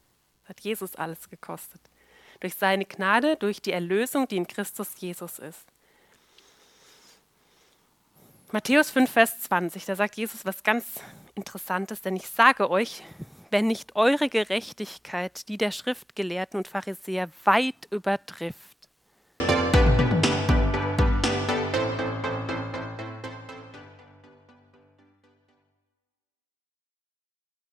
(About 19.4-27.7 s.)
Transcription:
19.49 F1 C4 F4 A4 D5
19.74 G1 B3 D4 G4 B4, kick
19.86 mid tom
19.99 G1 B3 D4 G4 B4, mid tom
20.11 mid tom
20.23 G1 B3 D4 G4 B4, snare
20.49 G1 B3 D4 G4 B4, kick
20.74 G1 B3 D4 G4 B4
20.99 G2 B3 D4 G4 B4, kick
21.24 G1 B3 D4 G4 B4, snare
21.48 G1 B3 D4 G4 A4
21.74 A1 C4 E4 A4 C5
21.99 A1 C4 E4 A4 C5
22.24 A1 C4 E4 A4 C5
22.49 A1 C4 E4 A4 C5
22.73 A1 C4 E4 A4 C5
22.98 A2 C4 E4 A4 C5
23.24 A1 C4 E4 A4 C5
23.49 A1 C4 E4 A4 C5
23.74 G1 B3 D4 G4 B4
23.99 G1 B3 D4 G4 B4
24.24 G1 B3 D4 G4 B4
24.49 G1 B3 D4 G4 B4
24.73 G1 B3 D4 G4 B4
24.98 G2 B3 D4 G4 D5
25.23 G1 B3 D4 G4 B4
25.48 G1 B3 D4 G4 B4

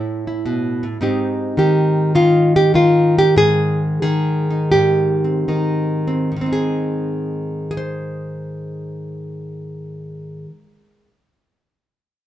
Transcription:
Already playing: A2 E4 C#5
0.27 E4
0.46 B2
0.83 A2
1.01 G#2 C4 D#4 G4
1.57 D#3 G4
2.15 D#3 F4
2.56 G4
2.74 D#3 F4
3.19 G4
3.36 G#2 G#4
4.02 D#3 G#4
4.51 D#4
4.72 G#2 G4
5.24 C4
5.48 D#3 D#4
6.08 C4
6.32 G#2
6.36 D#3
6.41 C4
6.46 D#4
6.53 G#4
7.71 G#4
7.77 C5

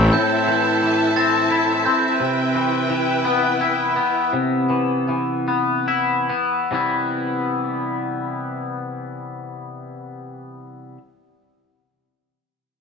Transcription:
Already playing: E3 C4 E4 A4 E5 G5 G6
0.13 A2 A5 G6
0.48 E3 G6
0.83 E3
1.16 C4 A6
1.51 E4
1.85 C4 G6
2.20 C3 E4 B4 G5
2.55 E3
2.90 E3
3.25 B3
3.61 E4
3.96 B3
4.33 C3
4.70 E3
5.09 E3
5.48 B3
5.88 E4
6.29 B3
6.71 C3 E3 G3 B3 E4

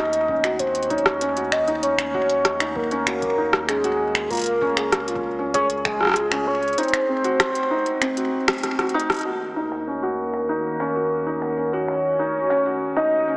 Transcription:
Already playing: D#2 C#4 D#4 F#4 D#5
0.13 closed hi-hat
0.28 C#4, kick
0.44 F#4, finger snap, closed hi-hat
0.59 C5, kick, closed hi-hat
0.75 closed hi-hat
0.83 closed hi-hat
0.90 D#4 C#5, kick, closed hi-hat
0.98 closed hi-hat
1.06 cross-stick
1.21 C#4, closed hi-hat
1.37 F#4, closed hi-hat
1.52 D#5, finger snap
1.68 D#4, closed hi-hat
1.83 C#5, closed hi-hat
1.99 C#4, finger snap, closed hi-hat
2.14 F#4, kick
2.29 closed hi-hat
2.45 cross-stick, closed hi-hat
2.60 D#4, finger snap, closed hi-hat
2.76 A#4, kick
2.91 C#4, closed hi-hat
3.07 F#4, finger snap, closed hi-hat
3.22 kick, closed hi-hat
3.38 D#4
3.53 cross-stick
3.68 C#4 G#4, finger snap, closed hi-hat
3.84 F#4, closed hi-hat
4.15 finger snap, closed hi-hat
4.30 C#2 F4 A#4, kick, closed hi-hat
4.33 closed hi-hat
4.35 closed hi-hat
4.37 closed hi-hat
4.39 closed hi-hat
4.42 closed hi-hat
4.44 closed hi-hat
4.46 closed hi-hat
4.61 C#4, kick
4.77 G#4, finger snap, closed hi-hat
4.92 cross-stick, closed hi-hat
5.08 F4, closed hi-hat
5.16 kick
5.39 C#4
5.54 G#4 C#5, kick, closed hi-hat
5.70 closed hi-hat
5.85 G#4, finger snap, kick
6.01 F4, cross-stick
6.03 cross-stick
6.05 cross-stick
6.07 cross-stick
6.09 cross-stick
6.12 cross-stick
6.14 cross-stick, closed hi-hat
6.31 C#4, finger snap
6.47 G#4 C#5
6.63 closed hi-hat
6.68 closed hi-hat
6.73 closed hi-hat
6.78 D#4 C5, closed hi-hat
6.83 closed hi-hat
6.88 closed hi-hat
6.94 finger snap, closed hi-hat
7.09 C4
7.24 F#4, closed hi-hat
7.40 finger snap, cross-stick, closed hi-hat
7.55 closed hi-hat
7.71 D#4
7.86 closed hi-hat
8.02 C4, finger snap, closed hi-hat
8.17 F#4, closed hi-hat
8.48 C4, finger snap, cross-stick, closed hi-hat
8.53 closed hi-hat
8.58 closed hi-hat
8.63 cross-stick, closed hi-hat
8.79 F#4, cross-stick, closed hi-hat
8.89 closed hi-hat
8.94 D#4
9.00 closed hi-hat
9.10 cross-stick, closed hi-hat
9.12 closed hi-hat
9.14 closed hi-hat
9.17 closed hi-hat
9.19 closed hi-hat
9.21 closed hi-hat
9.23 D#2 D#3 C#4 F#4 A#4, finger snap, closed hi-hat
9.41 closed hi-hat
9.56 D#4
9.72 finger snap
9.87 C#4, closed hi-hat
10.03 F#4
10.34 finger snap, closed hi-hat
10.41 closed hi-hat
10.45 closed hi-hat
10.49 D#4, closed hi-hat
10.57 closed hi-hat
10.61 closed hi-hat
10.65 closed hi-hat
10.80 C#4, finger snap
10.96 F#4
11.03 closed hi-hat
11.26 D#4, closed hi-hat
11.42 finger snap
11.57 C#4, closed hi-hat
11.73 F#4 C#5, closed hi-hat
11.88 finger snap, closed hi-hat
12.19 D#4
12.27 closed hi-hat
12.35 closed hi-hat
12.50 C#4, finger snap, closed hi-hat
12.66 F#4
12.81 closed hi-hat
12.96 D#4 D#5, finger snap, closed hi-hat
13.12 closed hi-hat
13.28 C#4

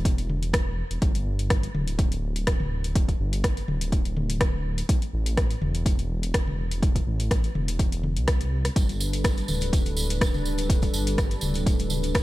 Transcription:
Already playing: E1
0.05 kick, closed hi-hat
0.18 closed hi-hat
0.30 mid tom
0.43 closed hi-hat
0.54 kick, cross-stick, closed hi-hat
0.91 E1, closed hi-hat
1.02 G1, kick, closed hi-hat
1.15 closed hi-hat
1.39 closed hi-hat
1.50 kick, cross-stick, closed hi-hat
1.63 closed hi-hat
1.74 D1, mid tom
1.88 closed hi-hat
1.99 kick, closed hi-hat
2.12 closed hi-hat
2.36 closed hi-hat
2.47 kick, cross-stick, closed hi-hat
2.60 mid tom
2.84 closed hi-hat
2.95 kick, closed hi-hat
3.08 kick, closed hi-hat
3.20 G1
3.33 closed hi-hat
3.44 kick, cross-stick, closed hi-hat
3.57 closed hi-hat
3.68 D1, mid tom
3.81 closed hi-hat
3.92 kick, closed hi-hat
4.05 closed hi-hat
4.17 mid tom
4.30 closed hi-hat
4.41 kick, cross-stick, closed hi-hat
4.78 closed hi-hat
4.89 kick, closed hi-hat
5.02 closed hi-hat
5.13 A1
5.26 closed hi-hat
5.37 kick, cross-stick, closed hi-hat
5.51 closed hi-hat
5.61 E1, mid tom
5.75 closed hi-hat
5.86 kick, closed hi-hat
5.99 closed hi-hat
6.23 closed hi-hat
6.34 kick, cross-stick, closed hi-hat
6.47 mid tom
6.71 closed hi-hat
6.83 kick, closed hi-hat
6.96 kick, closed hi-hat
7.07 A1
7.20 closed hi-hat
7.31 kick, cross-stick, closed hi-hat
7.44 closed hi-hat
7.55 E1, mid tom
7.68 closed hi-hat
7.79 E1, kick, closed hi-hat
7.92 closed hi-hat
8.04 mid tom
8.17 C2, closed hi-hat
8.28 kick, cross-stick, closed hi-hat
8.41 closed hi-hat
8.65 cross-stick, closed hi-hat
8.76 G1 G3 D4 A4 B4, kick, closed hi-hat, tambourine
8.89 closed hi-hat, tambourine
9.00 tambourine
9.13 closed hi-hat, tambourine
9.24 kick, cross-stick, closed hi-hat, tambourine
9.37 closed hi-hat, tambourine
9.48 D1, mid tom, tambourine
9.61 closed hi-hat, tambourine
9.73 kick, closed hi-hat, tambourine
9.86 closed hi-hat, tambourine
9.97 tambourine
10.10 closed hi-hat, tambourine
10.21 kick, cross-stick, closed hi-hat, tambourine
10.34 mid tom, tambourine
10.45 tambourine
10.58 closed hi-hat, tambourine
10.70 kick, closed hi-hat, tambourine
10.82 kick, closed hi-hat, tambourine
10.94 G1, tambourine
11.07 closed hi-hat, tambourine
11.18 kick, cross-stick, closed hi-hat, tambourine
11.31 closed hi-hat, tambourine
11.41 D1, mid tom, tambourine
11.54 closed hi-hat, tambourine
11.66 kick, closed hi-hat, tambourine
11.79 closed hi-hat, tambourine
11.90 mid tom, tambourine
12.03 closed hi-hat, tambourine
12.15 kick, cross-stick, closed hi-hat, tambourine

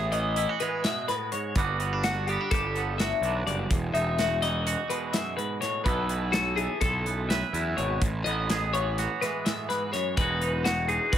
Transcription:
Already playing: A1 A2 E3 B3 G#4 E5
0.12 E3 B3 D#5, closed hi-hat
0.36 E4, closed hi-hat
0.49 F#4
0.60 E3 G#3 B4, closed hi-hat
0.84 B2 E5, snare, closed hi-hat
1.08 A2 B4, snare, closed hi-hat
1.32 G#2 C#5, closed hi-hat
1.55 G1 G2 G3 B3 D4 F#4 B4, kick, closed hi-hat
1.80 B3, closed hi-hat
1.93 D4
2.03 F#4, snare, closed hi-hat
2.27 G3 B3 G4, closed hi-hat
2.41 D4
2.51 G1 G4 A4, kick, snare, closed hi-hat
2.76 D3 B3, closed hi-hat
2.98 F#4 E5, snare, closed hi-hat
3.21 B1 D4, closed hi-hat
3.45 F#1 G2 D5, closed hi-hat
3.70 E1 E2, kick, closed hi-hat
3.94 E1 D#4 E5, closed hi-hat
4.18 F#4, snare, closed hi-hat
4.42 E3 D#4 D#5, snare, closed hi-hat
4.67 F#4, closed hi-hat
4.90 B2 G#3 B4, closed hi-hat
5.13 F#2 E5, snare, closed hi-hat
5.37 G#2 B4, closed hi-hat
5.61 A2 C#5, snare, closed hi-hat
5.84 B1 B2 E3 B3 E4 B4, kick, closed hi-hat
5.88 A4
6.09 E4, closed hi-hat
6.32 F#4 A4, snare, closed hi-hat
6.56 E3 E4 G#4, closed hi-hat
6.81 B1 A4, kick, closed hi-hat
7.06 F#2 B3, closed hi-hat
7.29 B4 E5, snare, closed hi-hat
7.53 E2 E4, closed hi-hat
7.77 G#1 B2 C#5, closed hi-hat
8.02 A1 A2, kick, closed hi-hat
8.24 A1 B3 D#5, closed hi-hat
8.50 G#4, snare, closed hi-hat
8.73 E3 B3 C#5, closed hi-hat
8.98 F#4, snare, closed hi-hat
9.21 E3 G#3 B4, snare, closed hi-hat
9.45 A2 E5, snare, closed hi-hat
9.69 G#2 B4, snare, closed hi-hat
9.93 F#2 C#5, snare, closed hi-hat
10.17 E1 E2 E3 G#3 D#4 B4, kick, closed hi-hat
10.21 F#4
10.42 D#4, closed hi-hat
10.65 F#4, snare, closed hi-hat
10.88 E3 D#4 G#4, closed hi-hat
11.12 E1 F#4 B4, kick, closed hi-hat

